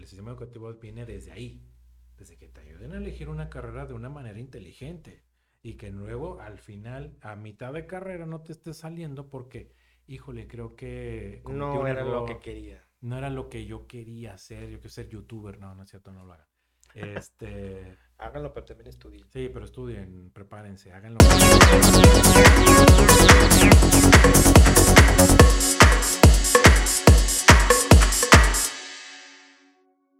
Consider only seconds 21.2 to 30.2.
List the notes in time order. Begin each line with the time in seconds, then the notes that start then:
Already playing: F#3 C#4 F#4 F#5 C#6
21.30 F#1 F#3, clap, closed hi-hat
21.40 F#1 G#3 C#5, open hi-hat, shaker
21.51 F#1 G#3, cross-stick, closed hi-hat, shaker
21.62 F#3 B4, kick, clap, closed hi-hat, ride, shaker
21.72 F#2 G#3, closed hi-hat
21.83 F#1 G#3, open hi-hat, shaker
21.93 F#1 F#3, closed hi-hat, shaker
22.04 G#3 B4, kick, closed hi-hat, ride, shaker
22.14 F#1 G#3, closed hi-hat
22.24 F#1 F#3, open hi-hat, shaker
22.35 F#1 G#3 B4, closed hi-hat, shaker
22.46 G#3, kick, cross-stick, clap, closed hi-hat, ride, shaker
22.56 F#1 F#3, closed hi-hat
22.67 F#1 G#3 C#5, open hi-hat, shaker
22.77 F#1 G#3, closed hi-hat, shaker
22.88 F#3, kick, closed hi-hat, ride, shaker
22.98 C#2 G#3, closed hi-hat
23.09 F#1 G#3 B4, cross-stick, open hi-hat, shaker
23.19 F#1 F#3, closed hi-hat, shaker
23.29 G#3 B4, kick, clap, closed hi-hat, ride, shaker
23.40 F#1 G#3, closed hi-hat
23.51 F#1 F#3, open hi-hat, shaker
23.60 F#1 G#3, cross-stick, closed hi-hat, shaker
23.72 kick, closed hi-hat, ride, shaker
23.82 F#1, closed hi-hat
23.92 F#1, open hi-hat, shaker
24.03 F#1, closed hi-hat, shaker
24.14 kick, clap, closed hi-hat, ride, shaker
24.24 F#1, cross-stick, closed hi-hat
24.35 F#1, open hi-hat, shaker
24.45 F#1, closed hi-hat, shaker
24.55 kick, closed hi-hat, ride, shaker
24.66 F#1, clap, closed hi-hat
24.76 F#1, cross-stick, open hi-hat, shaker
24.87 F#1, closed hi-hat, shaker
24.97 kick, clap, closed hi-hat, ride, shaker
25.08 F#1, closed hi-hat
25.18 F#2, open hi-hat, shaker
25.29 F#1, closed hi-hat, shaker
25.39 kick, cross-stick, closed hi-hat, ride
25.50 closed hi-hat
25.60 open hi-hat
25.71 closed hi-hat
25.81 kick, clap, closed hi-hat, ride
25.92 cross-stick, closed hi-hat
26.02 open hi-hat
26.13 closed hi-hat
26.23 kick, closed hi-hat, ride
26.34 closed hi-hat
26.44 open hi-hat
26.55 cross-stick, closed hi-hat
26.65 kick, clap, closed hi-hat, ride
26.76 closed hi-hat
26.86 open hi-hat
26.97 closed hi-hat
27.07 kick, cross-stick, closed hi-hat, ride
27.18 closed hi-hat
27.28 open hi-hat
27.39 closed hi-hat
27.49 kick, clap, closed hi-hat, ride
27.60 closed hi-hat
27.70 cross-stick, open hi-hat
27.81 closed hi-hat
27.91 kick, closed hi-hat, ride
28.02 clap, closed hi-hat
28.12 open hi-hat
28.23 cross-stick, closed hi-hat
28.33 kick, clap, closed hi-hat, ride
28.44 closed hi-hat
28.54 open hi-hat
28.65 closed hi-hat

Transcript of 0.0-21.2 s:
sistema educativo viene desde ahí. Desde que te ayuden a elegir una carrera de una manera inteligente y que luego al final, a mitad de carrera, no te esté saliendo porque, híjole, creo que... No era lo que quería. No era lo que yo quería hacer, yo quiero ser youtuber, no, no es cierto, no lo hagan. Este... háganlo, pero también estudien. Sí, pero estudien, prepárense, hagan lo